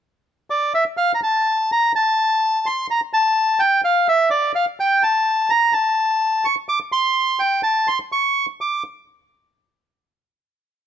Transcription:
0.50 0.73 D5 medium
0.74 0.84 E5 medium
0.97 1.12 F5 medium
1.14 1.20 A#5 medium
1.23 1.71 A5 medium
1.72 1.92 A#5 medium
1.95 2.67 A5 medium
2.66 2.87 C6 medium
2.91 3.00 A#5 medium
3.13 3.61 A5 medium
3.60 3.81 G5 medium
3.84 4.08 F5 medium
4.08 4.29 E5 medium
4.30 4.52 D5 medium
4.55 4.66 F5 medium
4.80 5.03 G5 medium
5.03 5.51 A5 medium
5.50 5.74 A#5 medium
5.73 6.46 A5 medium
6.45 6.55 C#6 medium
6.69 6.79 D6 medium
6.92 7.41 C6 medium
7.39 7.62 G5 medium
7.63 7.88 A5 medium
7.88 7.99 C6 medium
8.12 8.46 C#6 medium
8.61 8.83 D6 medium

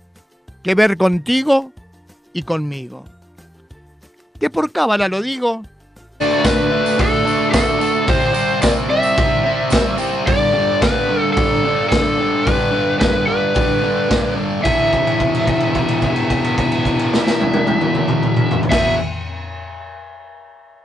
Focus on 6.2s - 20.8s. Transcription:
6.20 6.43 D3 medium
6.20 6.44 A3 medium
6.20 6.44 D4 medium
6.20 6.46 D5 loud
6.31 tambourine soft
6.44 6.70 D3 medium
6.44 6.70 A3 medium
6.44 6.71 D4 medium
6.44 7.00 B4 medium
6.44 kick loud
6.44 snare loud
6.44 open hi-hat medium
6.44 tambourine loud
6.58 tambourine soft
6.71 6.97 D3 medium
6.71 6.97 A3 medium
6.71 6.98 D4 medium
6.86 tambourine medium
6.98 7.24 D3 medium
6.98 7.25 A3 medium
6.98 7.26 D4 medium
6.98 7.50 A4 medium
6.98 kick loud
6.98 open hi-hat medium
7.25 7.51 D3 medium
7.25 7.52 A3 loud
7.25 7.52 D4 loud
7.25 tambourine medium
7.51 7.78 D3 medium
7.51 7.78 A3 medium
7.51 7.79 D4 medium
7.51 8.08 A4 medium
7.51 kick loud
7.51 snare loud
7.51 open hi-hat medium
7.51 tambourine loud
7.79 8.05 D3 medium
7.79 8.05 A3 medium
7.79 8.06 D4 medium
7.79 tambourine medium
7.95 tambourine soft
8.07 8.32 C3 medium
8.07 8.34 G3 loud
8.07 8.33 C4 loud
8.07 8.62 C5 loud
8.07 kick loud
8.07 open hi-hat medium
8.07 tambourine soft
8.20 tambourine soft
8.34 8.60 C3 medium
8.34 8.61 G3 medium
8.34 8.61 C4 medium
8.34 tambourine medium
8.48 tambourine soft
8.62 8.88 C3 medium
8.62 8.89 G3 medium
8.62 8.89 C4 medium
8.62 8.70 D5 loud
8.62 kick loud
8.62 snare loud
8.62 open hi-hat medium
8.62 tambourine loud
8.89 9.16 C3 medium
8.89 9.17 G3 medium
8.89 9.17 C4 medium
8.89 9.95 E5 loud
9.03 tambourine medium
9.16 9.43 C3 medium
9.16 9.45 G3 medium
9.16 9.45 C4 medium
9.16 kick loud
9.16 open hi-hat medium
9.16 tambourine soft
9.45 9.69 C3 medium
9.45 9.71 G3 medium
9.45 9.71 C4 medium
9.70 9.96 C3 medium
9.70 9.97 G3 medium
9.70 9.97 C4 medium
9.70 kick loud
9.70 snare loud
9.70 open hi-hat medium
9.70 tambourine loud
9.97 10.24 C3 medium
9.97 10.25 G3 medium
9.97 10.24 C4 medium
9.97 tambourine medium
10.25 10.53 G2 medium
10.25 10.53 D3 loud
10.25 10.54 G3 medium
10.25 10.83 D5 loud
10.25 kick loud
10.25 open hi-hat medium
10.53 10.81 G2 medium
10.53 10.81 D3 medium
10.53 10.82 G3 medium
10.81 11.09 G2 medium
10.81 11.08 D3 medium
10.81 11.10 G3 medium
10.81 11.32 B4 medium
10.81 kick loud
10.81 snare loud
10.81 open hi-hat medium
11.10 11.36 G2 medium
11.10 11.36 D3 medium
11.10 11.37 G3 medium
11.33 11.85 A4 medium
11.37 11.64 G2 medium
11.37 11.65 D3 loud
11.37 11.67 G3 medium
11.37 kick loud
11.37 open hi-hat medium
11.65 11.91 G2 medium
11.65 11.91 D3 medium
11.65 11.93 G3 loud
11.89 12.18 G2 medium
11.89 12.18 D3 medium
11.89 12.41 A4 medium
11.89 kick loud
11.89 snare loud
11.89 open hi-hat medium
11.94 12.20 G3 medium
12.19 12.45 G2 medium
12.19 12.45 D3 medium
12.19 12.46 G3 medium
12.42 12.94 B4 loud
12.46 12.71 G2 loud
12.46 12.71 D3 loud
12.46 12.72 G3 loud
12.46 kick loud
12.46 open hi-hat medium
12.72 12.98 G2 medium
12.72 12.99 D3 medium
12.72 12.99 G3 medium
12.99 13.26 G2 medium
12.99 13.27 D3 medium
12.99 13.28 G3 loud
12.99 13.26 B4 medium
12.99 kick loud
12.99 snare loud
12.99 open hi-hat soft
13.27 13.53 G2 medium
13.27 13.54 D3 medium
13.27 13.55 G3 medium
13.27 14.33 B4 medium
13.55 13.81 G2 medium
13.55 13.81 D3 medium
13.55 13.82 G3 medium
13.55 kick loud
13.55 open hi-hat medium
13.82 14.08 G2 medium
13.82 14.09 D3 medium
13.82 14.09 G3 medium
14.09 14.34 G2 medium
14.09 14.35 D3 medium
14.09 14.35 G3 medium
14.09 kick loud
14.09 snare loud
14.09 open hi-hat medium
14.35 14.60 G2 medium
14.35 14.62 D3 medium
14.35 14.62 G3 medium
14.61 18.62 E2 medium
14.61 18.63 B2 medium
14.61 18.64 E3 medium
14.61 18.59 E5 medium
14.65 kick medium
14.65 crash medium
14.93 kick medium
14.93 crash soft
15.07 crash soft
15.20 kick medium
15.20 crash soft
15.35 crash soft
15.47 kick medium
15.47 crash medium
15.60 crash soft
15.75 kick medium
15.75 crash soft
15.88 crash soft
16.02 kick medium
16.02 crash soft
16.16 crash soft
16.30 kick medium
16.30 crash soft
16.44 crash soft
16.58 kick medium
16.58 crash soft
16.72 crash medium
16.85 kick medium
16.85 crash soft
16.99 crash soft
17.14 snare medium
17.27 snare medium
17.41 high tom medium
17.54 high tom loud
17.67 high tom loud
17.81 mid tom loud
17.95 mid tom loud
18.08 mid tom loud
18.23 mid tom medium
18.37 mid tom medium
18.51 floor tom loud
18.63 floor tom loud
18.69 18.94 E2 medium
18.69 18.96 B2 medium
18.69 18.93 E5 medium
18.69 kick loud
18.69 snare medium
18.69 crash medium
18.73 18.96 E3 loud

